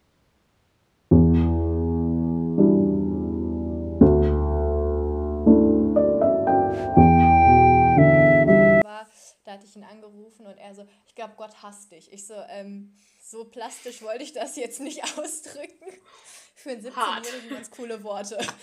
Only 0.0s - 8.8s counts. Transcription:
1.11 E2
2.58 G3 D4 E4
4.01 D2
5.46 A3 D4 E4
5.96 D5
6.21 E5
6.47 G5
6.96 E2 G5
7.46 B2
7.97 D3 E5
8.46 G3 E5

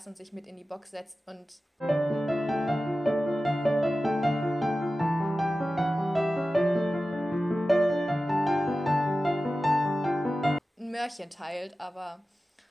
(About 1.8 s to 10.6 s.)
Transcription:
1.89 D3 D5
2.10 A3
2.28 F4 E5
2.48 A3 G5
2.68 D3 F5
2.87 F4
3.06 A3 D5
3.26 F4
3.45 D3 F5
3.65 A3 D5
3.83 F4 E5
4.04 A3 G5
4.23 D3 F5
4.42 F4
4.62 A3 G5
4.81 F4
4.99 E3 A5
5.20 G3
5.39 G4 G5
5.60 C#4
5.77 E3 F#5
5.98 G3
6.15 G4 E5
6.36 C#4
6.55 F3 D5
6.75 A3
6.93 F4
7.12 D4
7.31 F3
7.50 A3
7.69 F4 D5
7.89 D4
8.08 D3 F5
8.28 G3 A5
8.46 F4 G5
8.67 B3
8.86 D3 A5
9.07 G3
9.25 F4 F5
9.45 B3
9.64 D3 A5
9.85 G3
10.04 F4 G5
10.25 B3
10.43 D3 F5

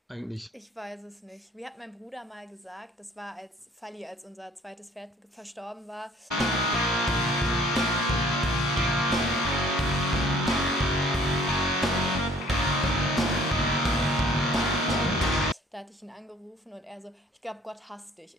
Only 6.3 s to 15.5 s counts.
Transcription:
6.38 C2 G#2 D#3 G#3, snare, open hi-hat
6.73 A#1 A#2 F3 A#3
7.08 A#1, kick, open hi-hat
7.41 A#1, kick, snare
7.75 A#1 A#2 F3 A#3, snare, open hi-hat
8.09 A#1, kick
8.43 A#1, kick, open hi-hat
8.77 A#1 A#2 F3 A#3, kick
9.10 F1, snare, open hi-hat
9.45 F#1 F#2 C#3 F#3
9.79 F#1, kick, open hi-hat
10.13 C#2, kick, snare
10.46 F#1 F#2 C#3, snare, open hi-hat
10.50 F#3
10.80 F#1, kick
11.14 F#1, kick, open hi-hat
11.48 F#1 F#2 C#3 F#3
11.82 F#1, snare, open hi-hat
12.15 F#1
12.49 G1 D#2 A#2 D#3, kick, open hi-hat
12.84 G1, kick, snare
13.17 G1, snare, open hi-hat
13.51 G1 D#2 A#2 D#3, kick
13.85 G1, kick, open hi-hat
14.19 G1, kick
14.53 G1 D#2 A#2 D#3, snare, open hi-hat
14.88 G1, snare
15.05 floor tom
15.20 G1 D#2 A#2 D#3, kick, crash

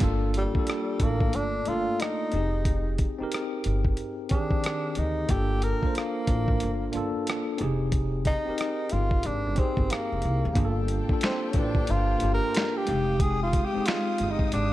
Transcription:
0.00 G1 A#3 D4 F4 A4, kick, closed hi-hat
0.34 G3, closed hi-hat
0.54 A#3 D4 F4, muted upright bass stroke, kick
0.59 A4
0.67 cross-stick, closed hi-hat
0.98 A1 A3 D4 F4, kick, closed hi-hat
1.03 A#3 A4
1.21 kick
1.33 G1 D4, closed hi-hat
1.65 G1 A3 F4 D5, closed hi-hat
1.70 A#3 A4
2.00 D#4, cross-stick, closed hi-hat
2.32 F1 C4 D#4 G4, closed hi-hat
2.37 G#4
2.65 kick, closed hi-hat
2.98 kick, closed hi-hat
3.18 C4 D#4 G4, muted upright bass stroke
3.23 A#4
3.32 cross-stick, closed hi-hat
3.64 G1, closed hi-hat
3.85 kick
3.97 closed hi-hat
4.29 D#3 C4 D4 G4, kick, closed hi-hat
4.34 G#4
4.51 kick
4.64 cross-stick, closed hi-hat
4.95 D2 D#4, closed hi-hat
5.28 G1 A#3 D4 F4 G4, kick, closed hi-hat
5.33 A4
5.62 A#4, closed hi-hat
5.81 A#3 D4 F4, muted upright bass stroke, kick
5.87 C5
5.95 A#3, cross-stick, closed hi-hat
6.26 A1 A#3 D4 F4, kick, closed hi-hat
6.31 A#4
6.48 kick
6.60 G1, closed hi-hat
6.92 G1 A#3 D4 F4, closed hi-hat
6.97 A4
7.27 cross-stick, closed hi-hat
7.58 F1 C4 D#4 G4, closed hi-hat
7.63 G#4
7.92 kick, closed hi-hat
8.25 D#4, kick, closed hi-hat
8.45 C4 D#4 G4, muted upright bass stroke
8.50 A#4
8.58 cross-stick, closed hi-hat
8.89 G1 F4, closed hi-hat
9.11 kick
9.23 G#1 D4, closed hi-hat
9.46 G1
9.55 C4 D#4 G4, kick, closed hi-hat
9.60 G#4
9.77 G1, kick
9.90 A#3, cross-stick, closed hi-hat
10.12 F1
10.22 C2, closed hi-hat
10.45 D2
10.54 G1 A#3 D4 F4 G4 F5 G5 A5, kick, closed hi-hat
10.58 G#4
10.65 A4
10.88 closed hi-hat
11.08 A#3 D4 F4, muted upright bass stroke, kick
11.13 A4
11.21 C4, finger snap, snare, closed hi-hat
11.50 A#3 C#4, kick, closed hi-hat
11.55 A1 D4 F4 B4
11.65 C5
11.75 kick
11.87 G1 F4, closed hi-hat
12.18 A#3 D4 F4, closed hi-hat
12.22 G1 G4
12.34 A#4
12.55 finger snap, snare, closed hi-hat
12.77 G4
12.85 F1 G#3 C4 D#4 G5 D#6, closed hi-hat
12.90 G4
13.20 G#4, kick, closed hi-hat
13.43 F4
13.53 kick, closed hi-hat
13.65 G4
13.73 G#3 C4 D#4, muted upright bass stroke
13.78 G#4
13.86 F4, finger snap, snare, closed hi-hat
14.18 G1, closed hi-hat
14.31 D#4
14.39 kick
14.52 G#1 D4, closed hi-hat

